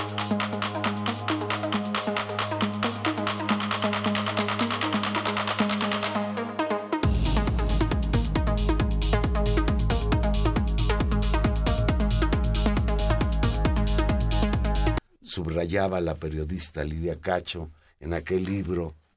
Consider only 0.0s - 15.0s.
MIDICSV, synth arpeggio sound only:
0, 0, Header, 1, 2, 480
1, 0, Start_track
1, 0, Tempo, 441176
1, 1891, Time_signature, 4, 2, 24, 8
1, 16303, End_track
2, 0, Start_track
2, 0, Title_t, "Synth arpeggio sound"
2, 0, Program_c, 0, 84
2, 333, Note_on_c, 0, 56, 100
2, 399, Note_off_c, 0, 56, 0
2, 573, Note_on_c, 0, 56, 78
2, 638, Note_off_c, 0, 56, 0
2, 813, Note_on_c, 0, 63, 76
2, 840, Note_off_c, 0, 63, 0
2, 930, Note_on_c, 0, 56, 87
2, 999, Note_off_c, 0, 56, 0
2, 1170, Note_on_c, 0, 58, 77
2, 1198, Note_off_c, 0, 58, 0
2, 1410, Note_on_c, 0, 63, 85
2, 1479, Note_off_c, 0, 63, 0
2, 1533, Note_on_c, 0, 56, 77
2, 1599, Note_off_c, 0, 56, 0
2, 1774, Note_on_c, 0, 63, 73
2, 1800, Note_off_c, 0, 63, 0
2, 1890, Note_on_c, 0, 56, 81
2, 1959, Note_off_c, 0, 56, 0
2, 2253, Note_on_c, 0, 56, 102
2, 2319, Note_off_c, 0, 56, 0
2, 2493, Note_on_c, 0, 56, 76
2, 2559, Note_off_c, 0, 56, 0
2, 2733, Note_on_c, 0, 63, 80
2, 2759, Note_off_c, 0, 63, 0
2, 2849, Note_on_c, 0, 56, 85
2, 2919, Note_off_c, 0, 56, 0
2, 3090, Note_on_c, 0, 58, 78
2, 3118, Note_off_c, 0, 58, 0
2, 3330, Note_on_c, 0, 63, 84
2, 3399, Note_off_c, 0, 63, 0
2, 3454, Note_on_c, 0, 56, 79
2, 3519, Note_off_c, 0, 56, 0
2, 3694, Note_on_c, 0, 63, 77
2, 3720, Note_off_c, 0, 63, 0
2, 3811, Note_on_c, 0, 56, 84
2, 3879, Note_off_c, 0, 56, 0
2, 4173, Note_on_c, 0, 56, 104
2, 4239, Note_off_c, 0, 56, 0
2, 4414, Note_on_c, 0, 56, 75
2, 4479, Note_off_c, 0, 56, 0
2, 4654, Note_on_c, 0, 63, 78
2, 4680, Note_off_c, 0, 63, 0
2, 4771, Note_on_c, 0, 56, 86
2, 4839, Note_off_c, 0, 56, 0
2, 5011, Note_on_c, 0, 58, 81
2, 5038, Note_off_c, 0, 58, 0
2, 5251, Note_on_c, 0, 63, 84
2, 5319, Note_off_c, 0, 63, 0
2, 5374, Note_on_c, 0, 56, 78
2, 5439, Note_off_c, 0, 56, 0
2, 5613, Note_on_c, 0, 63, 76
2, 5640, Note_off_c, 0, 63, 0
2, 5731, Note_on_c, 0, 56, 85
2, 5799, Note_off_c, 0, 56, 0
2, 6092, Note_on_c, 0, 56, 108
2, 6158, Note_off_c, 0, 56, 0
2, 6333, Note_on_c, 0, 56, 77
2, 6399, Note_off_c, 0, 56, 0
2, 6573, Note_on_c, 0, 63, 81
2, 6600, Note_off_c, 0, 63, 0
2, 6690, Note_on_c, 0, 56, 87
2, 6759, Note_off_c, 0, 56, 0
2, 6930, Note_on_c, 0, 58, 76
2, 6958, Note_off_c, 0, 58, 0
2, 7170, Note_on_c, 0, 63, 86
2, 7239, Note_off_c, 0, 63, 0
2, 7293, Note_on_c, 0, 56, 79
2, 7359, Note_off_c, 0, 56, 0
2, 7534, Note_on_c, 0, 63, 74
2, 7560, Note_off_c, 0, 63, 0
2, 7650, Note_on_c, 0, 56, 82
2, 7719, Note_off_c, 0, 56, 0
2, 8013, Note_on_c, 0, 56, 106
2, 8079, Note_off_c, 0, 56, 0
2, 8254, Note_on_c, 0, 56, 77
2, 8319, Note_off_c, 0, 56, 0
2, 8494, Note_on_c, 0, 63, 80
2, 8520, Note_off_c, 0, 63, 0
2, 8610, Note_on_c, 0, 56, 84
2, 8679, Note_off_c, 0, 56, 0
2, 8851, Note_on_c, 0, 58, 77
2, 8878, Note_off_c, 0, 58, 0
2, 9091, Note_on_c, 0, 63, 87
2, 9159, Note_off_c, 0, 63, 0
2, 9214, Note_on_c, 0, 56, 81
2, 9279, Note_off_c, 0, 56, 0
2, 9454, Note_on_c, 0, 63, 75
2, 9480, Note_off_c, 0, 63, 0
2, 9571, Note_on_c, 0, 56, 81
2, 9639, Note_off_c, 0, 56, 0
2, 9933, Note_on_c, 0, 56, 103
2, 9999, Note_off_c, 0, 56, 0
2, 10173, Note_on_c, 0, 56, 77
2, 10239, Note_off_c, 0, 56, 0
2, 10413, Note_on_c, 0, 63, 77
2, 10439, Note_off_c, 0, 63, 0
2, 10531, Note_on_c, 0, 56, 89
2, 10600, Note_off_c, 0, 56, 0
2, 10771, Note_on_c, 0, 58, 75
2, 10798, Note_off_c, 0, 58, 0
2, 11010, Note_on_c, 0, 63, 85
2, 11079, Note_off_c, 0, 63, 0
2, 11133, Note_on_c, 0, 56, 78
2, 11199, Note_off_c, 0, 56, 0
2, 11373, Note_on_c, 0, 63, 74
2, 11400, Note_off_c, 0, 63, 0
2, 11490, Note_on_c, 0, 56, 85
2, 11559, Note_off_c, 0, 56, 0
2, 11853, Note_on_c, 0, 56, 105
2, 11919, Note_off_c, 0, 56, 0
2, 12093, Note_on_c, 0, 56, 75
2, 12159, Note_off_c, 0, 56, 0
2, 12334, Note_on_c, 0, 63, 77
2, 12360, Note_off_c, 0, 63, 0
2, 12450, Note_on_c, 0, 56, 89
2, 12519, Note_off_c, 0, 56, 0
2, 12691, Note_on_c, 0, 58, 76
2, 12718, Note_off_c, 0, 58, 0
2, 12931, Note_on_c, 0, 63, 84
2, 13000, Note_off_c, 0, 63, 0
2, 13054, Note_on_c, 0, 56, 78
2, 13119, Note_off_c, 0, 56, 0
2, 13293, Note_on_c, 0, 63, 77
2, 13320, Note_off_c, 0, 63, 0
2, 13412, Note_on_c, 0, 56, 85
2, 13480, Note_off_c, 0, 56, 0
2, 13774, Note_on_c, 0, 56, 108
2, 13839, Note_off_c, 0, 56, 0
2, 14014, Note_on_c, 0, 56, 77
2, 14079, Note_off_c, 0, 56, 0
2, 14254, Note_on_c, 0, 63, 77
2, 14280, Note_off_c, 0, 63, 0
2, 14371, Note_on_c, 0, 56, 87
2, 14439, Note_off_c, 0, 56, 0
2, 14611, Note_on_c, 0, 58, 78
2, 14638, Note_off_c, 0, 58, 0
2, 14851, Note_on_c, 0, 63, 84
2, 14919, Note_off_c, 0, 63, 0
2, 14974, Note_on_c, 0, 56, 81
2, 15039, Note_off_c, 0, 56, 0
2, 15214, Note_on_c, 0, 63, 75
2, 15240, Note_off_c, 0, 63, 0
2, 15331, Note_on_c, 0, 56, 84
2, 15399, Note_off_c, 0, 56, 0
2, 15694, Note_on_c, 0, 56, 101
2, 15759, Note_off_c, 0, 56, 0
2, 15934, Note_on_c, 0, 56, 76
2, 15999, Note_off_c, 0, 56, 0
2, 16174, Note_on_c, 0, 63, 80
2, 16200, Note_off_c, 0, 63, 0
2, 16303, End_track
0, 0, End_of_file